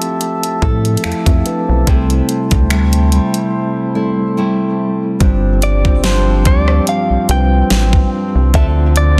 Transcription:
Already playing: F3 A3 C4 E4 G4 A4 E5 F5 A5
0.02 closed hi-hat
0.21 closed hi-hat
0.43 closed hi-hat
0.62 A2 F3 A3 C4 E4 A4, kick
0.85 closed hi-hat
0.97 closed hi-hat
1.04 F2 C4 E4 A4 F5, finger snap
1.12 closed hi-hat
1.26 F2 G4 E5, kick, closed hi-hat
1.46 D4 B4, closed hi-hat
1.68 B1 E4 C5
1.87 C2 C3 G3 A3 C4 E4 G#4 C5, kick, closed hi-hat
1.95 A4
2.10 closed hi-hat
2.29 closed hi-hat
2.51 D2, kick, closed hi-hat
2.70 G3 A3 E4, finger snap, closed hi-hat
2.93 closed hi-hat
3.12 G3, closed hi-hat
3.34 closed hi-hat
3.95 G3 A3 C4 E4 A4
4.37 G3 A3 E4
5.20 G1 G2 F3 G3 C4 D4 F4 G4 C5, kick, closed hi-hat
5.62 D5, closed hi-hat
5.84 G3 C4 D4 F4 C5, kick
6.04 F3 C4 D4 C5, snare, closed hi-hat
6.45 D2 D5, kick, closed hi-hat
6.68 cross-stick
6.87 F5, closed hi-hat
7.10 C2
7.28 C2 G3 C4 D4 F4 B4 G5, closed hi-hat
7.37 C5
7.70 A1, snare, closed hi-hat
7.93 kick
8.35 C2
8.53 D2 D3 F3 A3 C4 D4 F4 A4 C5 E5, kick, closed hi-hat
8.96 D5, closed hi-hat

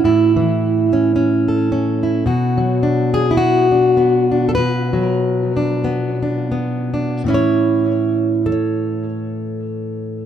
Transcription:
Already playing: E3
0.04 A2 E4
0.36 E3
0.93 C#4
1.16 C#4
1.48 A4
1.72 C#4
2.03 E4
2.26 B2 F#4
2.58 F#3
2.83 D4
3.14 G#4
3.31 E4
3.37 F#4
3.71 D4
3.97 B3
4.32 D4
4.49 A4
4.55 B2 B4
4.93 F#3
5.57 D4
5.84 B3
6.22 D4
6.52 B3
6.94 D4
7.24 A2 E3
7.28 C#4 E4
7.34 C#5
8.46 A4
8.52 C#5

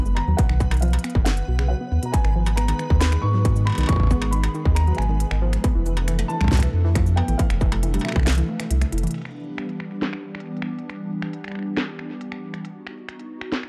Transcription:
Already playing: F#1 B3 B4 B5
0.06 G#3, cabasa
0.15 D#3 A#5, finger snap, struck metal
0.28 D#2 F#3
0.37 B2 F#5, kick, closed hi-hat
0.49 B1 D#3, finger snap
0.60 kick, cabasa
0.71 D#3, finger snap, closed hi-hat, struck metal
0.74 closed hi-hat
0.77 closed hi-hat
0.80 F5, closed hi-hat
0.82 F3, closed hi-hat
0.85 closed hi-hat
0.88 closed hi-hat
0.90 closed hi-hat
0.93 closed hi-hat, struck metal
0.99 closed hi-hat
1.04 B3, finger snap, closed hi-hat, cabasa
1.10 closed hi-hat
1.15 F#1 D#3, kick
1.24 D#3 F#5, finger snap, snare, closed hi-hat
1.37 closed hi-hat
1.48 B1 B2
1.59 C#3, finger snap
1.68 F#3 F#5
1.81 B3
1.92 D#2 B3
2.03 B2 A#5, closed hi-hat
2.12 D#3 G#3 B3 G#4 G#5, kick, closed hi-hat
2.25 G#1 D#3, finger snap
2.36 F3
2.46 closed hi-hat, struck metal, cabasa
2.56 B3 A#5, finger snap, closed hi-hat
2.68 D#3, closed hi-hat, struck metal
2.79 D#3, finger snap, cabasa
2.90 D#2, kick
3.00 D#3 B5, snare, closed hi-hat
3.12 G#3, finger snap, closed hi-hat
3.22 G#2 D#3 C#6
3.34 F#3
3.45 B2, kick, closed hi-hat
3.56 D#3, cabasa
3.65 B5, finger snap, struck metal
3.70 struck metal
3.72 struck metal
3.75 closed hi-hat, struck metal
3.78 B1 D#3, struck metal
3.81 struck metal
3.83 struck metal
3.86 F3 C#6, finger snap, kick, closed hi-hat, struck metal
3.92 kick
3.96 G#1, kick
4.00 kick
4.03 kick
4.07 kick, cabasa
4.11 B3, kick
4.22 D#3, finger snap, closed hi-hat, struck metal
4.31 D#3 B5, closed hi-hat
4.44 finger snap, closed hi-hat, struck metal
4.54 D#3, cabasa
4.65 D#2 G#3, kick
4.75 D#3 A#5, finger snap, closed hi-hat
4.87 F#3, closed hi-hat
4.95 G#1 B2 G#5, finger snap, closed hi-hat
5.02 closed hi-hat
5.09 D#3
5.20 closed hi-hat
5.31 G#1 D#3, finger snap
5.42 F3
5.53 finger snap, closed hi-hat
5.64 C3 F3 A3 B3 D4 A4, kick, closed hi-hat
5.75 F1 E3
5.86 E3, cabasa
5.97 closed hi-hat, struck metal
6.08 E3, finger snap, closed hi-hat
6.19 A3, closed hi-hat, struck metal
6.28 E3 A5, cabasa
6.41 C2 G3, finger snap, kick
6.44 finger snap, kick
6.48 kick, snare, closed hi-hat
6.52 B2, finger snap, kick, closed hi-hat
6.55 kick, closed hi-hat
6.59 E3, finger snap, kick, closed hi-hat
6.74 F2
6.84 E3
6.95 F3, finger snap, kick, closed hi-hat
7.06 cabasa
7.16 B3 G5, struck metal
7.28 A1 E3, closed hi-hat
7.38 E3 F5, kick, closed hi-hat
7.50 F1, finger snap, closed hi-hat
7.61 E3, kick, cabasa
7.72 A3, finger snap, closed hi-hat, struck metal
7.83 E3, closed hi-hat
7.94 G3, closed hi-hat, struck metal
7.99 struck metal, cabasa
8.03 B2 E5, finger snap
8.09 finger snap, struck metal
8.12 finger snap
8.16 C2 E3, finger snap, kick
8.19 finger snap
8.23 F5, finger snap
8.27 finger snap, snare, closed hi-hat
8.30 closed hi-hat
8.32 closed hi-hat
8.35 closed hi-hat
8.38 E3, closed hi-hat
8.49 A3
8.60 E3, finger snap, closed hi-hat
8.71 C2 E4, closed hi-hat
8.81 A3, finger snap, closed hi-hat
8.92 F1 E4, closed hi-hat
8.98 closed hi-hat
9.03 E3, closed hi-hat
9.07 closed hi-hat
9.11 B3, closed hi-hat
9.14 E3 G3 D4 G4, closed hi-hat, crash
9.18 closed hi-hat
9.22 finger snap, closed hi-hat
9.58 finger snap, closed hi-hat
9.69 closed hi-hat
9.80 finger snap
10.02 snare, closed hi-hat
10.13 finger snap
10.35 finger snap
10.40 closed hi-hat
10.57 closed hi-hat
10.62 finger snap
10.79 closed hi-hat
10.90 finger snap, closed hi-hat
11.22 finger snap
11.33 closed hi-hat
11.44 finger snap, closed hi-hat
11.48 finger snap, closed hi-hat
11.52 finger snap, closed hi-hat
11.55 finger snap
11.59 finger snap
11.63 finger snap
11.77 finger snap, snare, closed hi-hat
11.99 finger snap
12.21 closed hi-hat
12.32 finger snap, closed hi-hat
12.54 finger snap, closed hi-hat
12.65 D#4 F#4, closed hi-hat
12.87 finger snap
13.09 finger snap, closed hi-hat
13.19 closed hi-hat
13.41 finger snap
13.52 snare, closed hi-hat
13.63 finger snap

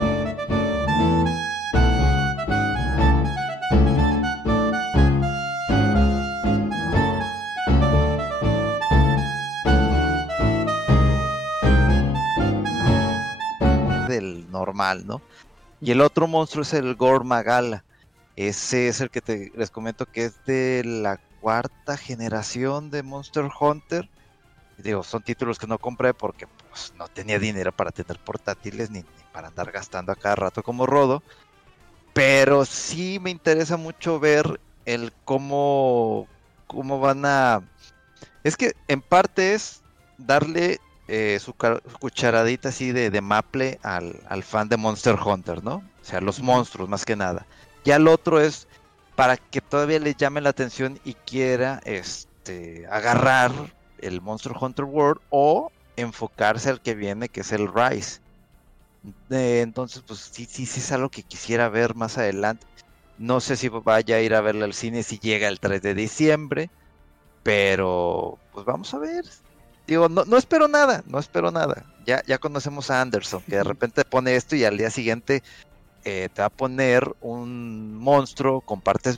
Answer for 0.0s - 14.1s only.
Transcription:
Already playing: D5
0.00 F#1 F#2 F#3 A3 D4 F#4 A4
0.25 E5
0.38 D5
0.49 F#1 F#2 F#3 A3 D4 F#4 A4 D5
0.74 D2
0.80 C#2
0.86 D2 A5
0.92 D#2
0.98 E2 E3 A3 B3 E4 A4
1.25 G#5
1.73 B1 B2 E3 A3 B3 E4 A4 F#5
1.98 C#2 C#3 F#3 G#3 C#4 F#4 G#4
2.38 E5
2.47 G#1 G#2 F#3 G#3 C#4 F#4 G#4 F#5
2.72 B1 G#5
2.78 A#1
2.85 B1
2.91 C2
2.97 C#2 C#3 E3 A3 C#4 E4 A4 A5
3.24 G#5
3.36 F#5
3.49 E5
3.62 F#5
3.71 C#2 C#3 E3 A3 C#4 E4 A4
3.86 G#5
3.95 D2 D3 F#3 A3 D4 F#4 A4 A5
4.10 G#5
4.23 F#5
4.45 A1 A2 F#3 A3 D4 F#4 A4 D5
4.72 F#5
4.94 C#2 C#3 F3 G#3 C#4 F4 G#4 G#5
5.22 F5
5.68 G#1 G#2 F3 G#3 C#4 F4 G#4 F#5
5.93 C#2 C#3 F3 G#3 C#4 F4 G#4 F5
6.43 G#1 G#2 F3 G#3 C#4 F4 G#4 F5
6.71 D#2 G#5
6.80 E2
6.86 F2
6.92 F#1 F#2 F#3 A3 C#4 F#4 A4 A5
7.12 A5
7.20 G#5
7.57 F#5
7.67 C#2 C#3 F#3 A3 C#4 F#4 A4
7.81 D5
7.92 D2 D3 F#3 A3 D4 F#4 A4
8.18 E5
8.30 D5
8.41 A1 A2 F#3 A3 D4 F#4 A4 D5
8.81 A5
8.91 C#2 C#3 E3 A3 C#4 E4 A4
9.17 G#5
9.65 C#2 C#3 E3 A3 C#4 E4 A4 F#5
9.90 D2 D3 E3 A3 D4 E4 F#4
10.29 E5
10.39 A1 A2 E3 A3 D4 E4 F#4
10.67 D#5
10.88 C2 C3 D#3 G#3 C4 D#4 G#4
11.62 C2 C3 D#3 G#3 C4 D#4 G#4 G5
11.87 C#2 C#3 F3 B3 C#4 F4 G#4 G#5
12.15 A5
12.37 G#1 G#2 F3 B3 C#4 F4 G#4 F5
12.65 D#2 G#5
12.74 E2
12.80 F2
12.86 F#1 F#2 F#3 A3 C#4 F#4 A4
13.40 A5
13.61 C#2 C#3 F#3 A3 C#4 F#4 A4 F#5
13.85 F#1 F#2 F#3 A3 C#4 F#4 A4
13.89 F#5

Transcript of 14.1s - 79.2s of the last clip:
del normal, ¿no? Y el otro monstruo es el Gormagala. Ese es el que te, les comento que es de la cuarta generación de Monster Hunter. Digo, son títulos que no compré porque pues, no tenía dinero para tener portátiles ni, ni para andar gastando a cada rato como rodo. Pero sí me interesa mucho ver el cómo, cómo van a... Es que en parte es darle eh, su, cucharadita así de, de maple al, al fan de Monster Hunter, ¿no? O sea, los monstruos más que nada. Ya el otro es para que todavía le llame la atención y quiera este agarrar el Monster Hunter World o enfocarse al que viene que es el Rise. Eh, entonces, pues sí, sí, sí es algo que quisiera ver más adelante. No sé si vaya a ir a verlo al cine si llega el 3 de diciembre, pero pues vamos a ver. Digo, no, no espero nada, no espero nada. Ya, ya conocemos a Anderson, que de repente pone esto y al día siguiente eh, te va a poner un monstruo con partes